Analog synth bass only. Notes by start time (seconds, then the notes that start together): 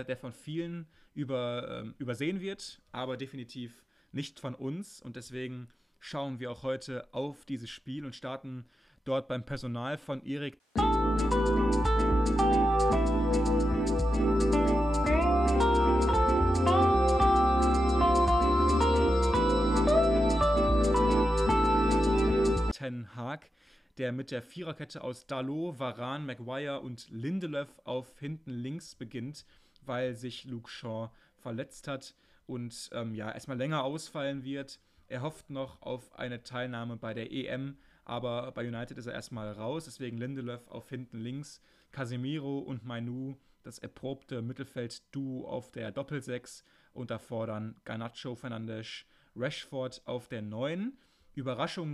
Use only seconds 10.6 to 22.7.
10.77 A1
12.92 A1
15.06 C2
16.40 F2
16.94 C2
17.20 C2
18.54 D2
19.07 C2
19.34 A1
21.49 A1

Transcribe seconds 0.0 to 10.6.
der von vielen über, ähm, übersehen wird, aber definitiv nicht von uns. Und deswegen schauen wir auch heute auf dieses Spiel und starten dort beim Personal von Erik